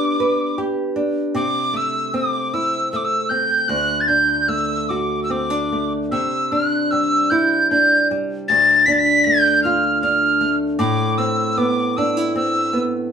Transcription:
Already playing: B3 D4 G4 D6
0.20 B4
0.58 G4
0.96 D4
1.35 C3 D6
1.73 A3 E6
2.14 C4 D6
2.54 E4 E6
2.92 A3 E6
2.96 D6
3.05 E6
3.29 C4 G6
3.68 D2 F#6
4.01 A6
4.08 D4 G6
4.48 A3 E6
4.89 F#4 D6
5.23 E6
5.30 C4 D6
5.50 D4
5.72 A3
6.12 C3 E6
6.52 D4 F#6
6.91 G3 E6
7.30 E4 G6
7.71 D4 G6
8.11 G3
8.48 D2 A6
8.86 D4 B6
8.92 A6
8.99 B6
9.25 A3 G6
9.63 F4 F6
10.01 D4 F6
10.41 A3
10.79 A2 D6
11.18 C4 E6
11.58 B3 D6
11.97 D4 E6
12.17 E4
12.35 C4 E6
12.73 B3

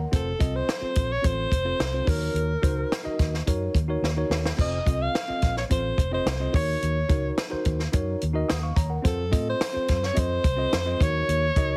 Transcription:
0.00 A#4 F#5
0.11 F1 C4 F4 A4 C5, kick, closed hi-hat
0.39 C2 C4 F4 A4 D#5, kick, closed hi-hat
0.56 C5
0.69 snare, closed hi-hat
0.81 C4 F4 A4 C5, muted fingered electric bass stroke
0.95 A#1, kick, closed hi-hat
1.12 C#5
1.22 A1 C4 F4 A4 C5, kick, closed hi-hat
1.27 C5
1.51 F1, kick, closed hi-hat
1.65 C4 F4 A4 C5
1.80 C2, snare, closed hi-hat
1.93 C4 F4 A4 C5
2.05 D#2 D#4 F#4 A#4 C#5, kick, open hi-hat
2.09 A#4
2.34 D#2, closed hi-hat
2.62 C#2 D#4 F#4 A#4 C5, kick, closed hi-hat
2.92 snare, closed hi-hat
3.04 D#4 F#4 A#4 D#5, muted fingered electric bass stroke
3.19 D#2, kick, snare, closed hi-hat
3.34 snare
3.46 F#2 D#4 F#4 A#4 C#5, kick, closed hi-hat
3.75 D#2, kick, closed hi-hat
3.88 D#4 F#4 A#4 C#5
4.02 D#2, snare
4.16 D#4 F#4 A#4 C#5
4.30 D#2, snare
4.46 snare
4.57 F1 C4 F4 A4 C5 D#5, kick, splash
4.86 C2 C4 F4 A4 D#5, kick, closed hi-hat
5.02 F5
5.15 snare, closed hi-hat
5.28 C4 F4 A4 D#5, muted fingered electric bass stroke
5.42 A#1, kick, snare, closed hi-hat
5.57 C#5, snare
5.70 A1 C4 F4 A4 C5, kick, closed hi-hat
5.98 F1, kick, closed hi-hat
6.12 C4 F4 A4 C5 D#5
6.26 C2, snare, closed hi-hat
6.40 C4 F4 A4 D#5
6.53 D#2 D#4 F#4 A#4 C#5, kick, open hi-hat
6.82 D#2, closed hi-hat
7.09 C#2 D#4 F#4 A#4 C#5, kick, closed hi-hat
7.38 snare, closed hi-hat
7.50 D#4 F#4 A#4 C5, muted fingered electric bass stroke
7.65 D#2, kick, closed hi-hat
7.80 snare
7.92 F#2 D#4 F#4 A#4 C#5, kick, closed hi-hat
8.21 D#2, closed hi-hat
8.34 D#4 F#4 A#4 D#5
8.49 D#2 F#5 D#6, snare, closed hi-hat
8.63 F5 C#6
8.76 D#2 C#5 A#5, kick, closed hi-hat
8.90 A#4 F#5
9.02 F2 C4 F4 A4 C5, kick, closed hi-hat
9.07 A4
9.31 A2 C4 F4 A4 D#5, kick, closed hi-hat
9.50 C5
9.61 snare, closed hi-hat
9.73 C4 F4 A4 C5, muted fingered electric bass stroke
9.88 F#2, kick, snare, closed hi-hat
10.03 C#5, snare
10.14 F2 C4 F4 A4 D#5, kick, closed hi-hat
10.19 C5
10.44 C2, kick, closed hi-hat
10.57 C4 F4 A4 D#5
10.73 F2, snare, closed hi-hat
10.85 C4 F4 A4 D#5
11.00 D#2 D#4 F#4 A#4 C#5, kick, closed hi-hat
11.28 D#2, closed hi-hat
11.56 C#2 D#4 F#4 A#4 D#5, kick, closed hi-hat

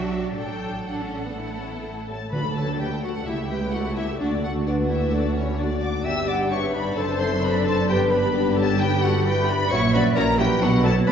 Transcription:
Already playing: B1 F#3 D4 F#4 G4 E5
0.23 D5
0.38 A1 F#3 D4 A4 G5
0.88 D4 A4 F#5
1.02 C#4
1.26 B3
1.37 A3 E4 A4
1.60 C#4
1.73 B3
1.84 A3
2.08 G3 A4 C#5 A5
2.21 A3
2.32 D2 D3 F#3 A3 D4 A4 B4 D5 B5
2.56 A4 C#5 A5
2.80 G4 B4 G5
3.03 F#4 A4 F#5
3.26 C#2 A3 E4 G4 E5
3.50 G4 B4 G5
3.73 F#4 A4 F#5
3.97 E4 G4 E5
4.20 D2 D4 F#4 D5
4.43 F#4 A4 F#5
4.67 D4 F#4 B4 D5
4.89 E4 G4 E5
5.12 D4 F#4 A4 D5
5.36 C#4 E4 C#5
5.59 D4 F#4 D5
5.82 D5 F#5 D6
6.05 G1 G2 B3 D4 G4 E5 G5 E6
6.28 D5 F#5 D6
6.51 B4 C#5 E5 C#6
6.74 B4 D5 B5
6.97 F#1 F#2 C4 A4 C5 A5
7.20 C5 E5 C6
7.43 B4 D5 B5
7.66 A4 C5 A5
7.89 G1 G2 B3 D4 G4 B4 G5
8.11 B4 D5 B5
8.35 G4
8.56 A4 C#5 A5
8.79 G4 B4 G5
9.03 F#4 A4 F#5
9.26 E4 G4 B4 G5
9.49 B4 D5 B5
9.71 A#1 A#2 F#3 C#4 E4 F#4 C#5 E5 C#6
9.93 F#3 C#4 E4 F#4 B4 D5 B5
10.16 A#1 A#2 F#3 C#4 E4 F#4 A#4 C#5 A#5
10.38 F#3 C#4 E4 F#4 G4 B4 G5
10.61 B1 B2 F#3 B3 D4 F#4 B4 F#5
10.84 F#3 B3 D4 A4 C#5 A5
11.06 B1 B2 F#3 B3 D4 F#4 B4 D5 B5

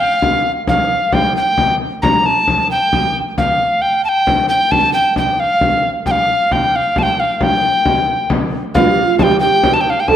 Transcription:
0.00 F5, frame drum
0.22 frame drum
0.67 F5, frame drum
0.90 frame drum
1.12 G5, frame drum
1.35 G5, frame drum
1.58 frame drum
2.02 A#5, frame drum
2.26 A5
2.48 frame drum
2.70 G5, frame drum
2.93 frame drum
3.15 frame drum
3.38 F5, frame drum
3.60 frame drum
3.82 G5
4.04 A5, frame drum
4.09 G5
4.27 frame drum
4.49 G5
4.71 A5, frame drum
4.93 G5, frame drum
5.16 G5, frame drum
5.38 F5, frame drum
5.61 frame drum
6.06 G5, frame drum
6.11 F5
6.29 frame drum
6.51 G5, frame drum
6.74 F5, frame drum
6.96 A5, frame drum
7.03 G5
7.20 F5
7.41 G5, frame drum
7.63 frame drum
7.85 frame drum
8.30 frame drum
8.53 frame drum
8.74 F4 F5, frame drum
8.89 G4
8.97 frame drum
9.04 F4
9.19 G4 G5 A5, frame drum
9.40 G4 G5, frame drum
9.63 frame drum
9.73 A5
9.81 G5
9.90 F5
10.00 G5
10.08 A4 A5, frame drum

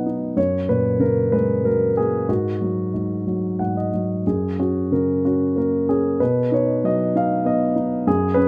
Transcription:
Already playing: B2 F#3 B3 D#4 D#5 F#5
0.06 D#4
0.36 F#2 C#5
0.68 A#2 B4
0.99 C#3 A#4
1.32 G#3 B4
1.63 F#3 A#4
1.97 A#3 G#4
2.29 G#2 F#4
2.61 F#3
2.94 G#2
3.27 F#3
3.59 G#2 F#5
3.77 D#5
3.94 F#3
4.27 F#2 G#4
4.59 C#4 F#4
4.92 C#3 A#4
5.25 C#4 F#4
5.56 A#3 A#4
5.89 C#4 G#4
6.20 B2 B4
6.52 D#4 C#5
6.84 F#3 D#5
7.15 D#4 F5
7.45 B3 D#5
7.76 D#4
8.07 F#2 G#4
8.34 C#4 B4

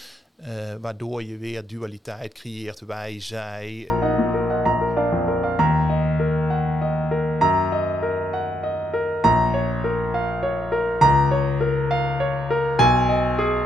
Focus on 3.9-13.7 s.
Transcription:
Already playing: A#1 A#4 A#5
4.02 D#4 D#5 F#5
4.18 A#2
4.34 A#4
4.50 D#5 F#5
4.65 A#1 A#5
4.81 A#4
4.96 D4 D5 F5
5.12 F2
5.28 A#4
5.43 D5 F5
5.59 D#2 A#5
5.89 D#5
6.20 A#4
6.50 F#5
6.81 D#5
7.11 A#4
7.41 F#2 A#5
7.72 D#5
8.03 A#4
8.33 F#5
8.63 D#5
8.94 A#4
9.24 A#1 A#5
9.54 C#5
9.84 A#4
10.14 F5
10.43 C#5
10.72 A#4
11.01 C#2 A#5
11.31 C#5
11.61 A#4
11.91 F5
12.20 C#5
12.50 A#4
12.79 B1 G#5
13.09 D#5
13.39 G#4

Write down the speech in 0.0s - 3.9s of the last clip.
Uh, waardoor je weer dualiteit creëert. Wij, zij.